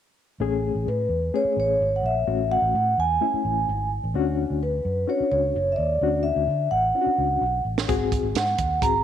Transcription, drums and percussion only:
7.78 snare
7.89 kick, closed hi-hat
8.12 kick, closed hi-hat
8.35 snare, closed hi-hat
8.58 kick, closed hi-hat
8.82 kick, closed hi-hat

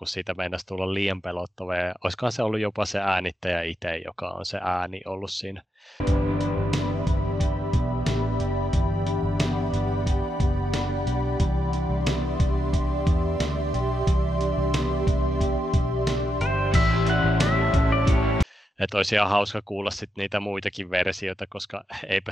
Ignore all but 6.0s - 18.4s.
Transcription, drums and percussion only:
6.07 kick, closed hi-hat
6.41 closed hi-hat
6.73 snare, closed hi-hat
7.07 kick, closed hi-hat
7.40 kick, closed hi-hat
7.73 kick, closed hi-hat
8.06 snare, closed hi-hat
8.40 closed hi-hat
8.73 kick, closed hi-hat
9.07 closed hi-hat
9.40 snare, closed hi-hat
9.74 closed hi-hat
10.07 kick, closed hi-hat
10.40 kick, closed hi-hat
10.74 snare, closed hi-hat
11.07 closed hi-hat
11.40 kick, closed hi-hat
11.73 closed hi-hat
12.07 snare, closed hi-hat
12.40 kick, closed hi-hat
12.73 kick, closed hi-hat
13.07 kick, closed hi-hat
13.40 snare, closed hi-hat
13.74 closed hi-hat
14.07 kick, closed hi-hat
14.41 closed hi-hat
14.74 snare, closed hi-hat
15.07 kick, closed hi-hat
15.40 kick, closed hi-hat
15.74 kick, closed hi-hat
16.07 snare, closed hi-hat
16.41 closed hi-hat
16.74 kick, closed hi-hat, crash
17.07 closed hi-hat
17.40 snare, closed hi-hat, tambourine
17.74 kick, closed hi-hat
18.07 kick, closed hi-hat

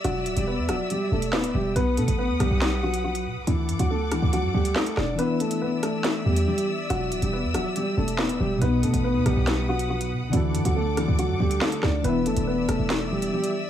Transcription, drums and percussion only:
0.04 closed hi-hat
0.26 closed hi-hat
0.37 closed hi-hat
0.69 cross-stick, closed hi-hat
0.90 closed hi-hat
1.22 closed hi-hat
1.33 snare, clap
1.44 closed hi-hat
1.76 closed hi-hat
1.97 closed hi-hat
2.08 closed hi-hat
2.40 cross-stick, closed hi-hat
2.62 snare, clap, closed hi-hat
2.94 closed hi-hat
3.15 closed hi-hat
3.47 closed hi-hat
3.69 closed hi-hat
3.79 closed hi-hat
4.12 cross-stick, closed hi-hat
4.33 closed hi-hat
4.65 closed hi-hat
4.76 snare, clap
4.86 closed hi-hat
4.97 cross-stick, snare
5.19 closed hi-hat
5.40 closed hi-hat
5.51 closed hi-hat
5.83 cross-stick, closed hi-hat
6.04 snare, clap, closed hi-hat
6.36 closed hi-hat
6.58 closed hi-hat
6.90 closed hi-hat
7.12 closed hi-hat
7.22 closed hi-hat
7.54 cross-stick, closed hi-hat
7.76 closed hi-hat
8.08 closed hi-hat
8.19 snare, clap
8.29 closed hi-hat
8.62 closed hi-hat
8.83 closed hi-hat
8.94 closed hi-hat
9.26 cross-stick, closed hi-hat
9.47 snare, clap, closed hi-hat
9.79 closed hi-hat
10.01 closed hi-hat
10.33 closed hi-hat
10.55 closed hi-hat
10.65 closed hi-hat
10.97 cross-stick, closed hi-hat
11.19 closed hi-hat
11.51 closed hi-hat
11.61 snare, clap
11.72 closed hi-hat
11.83 cross-stick, snare
12.04 closed hi-hat
12.26 closed hi-hat
12.37 closed hi-hat
12.69 cross-stick, closed hi-hat
12.90 snare, clap, closed hi-hat
13.22 closed hi-hat
13.44 closed hi-hat

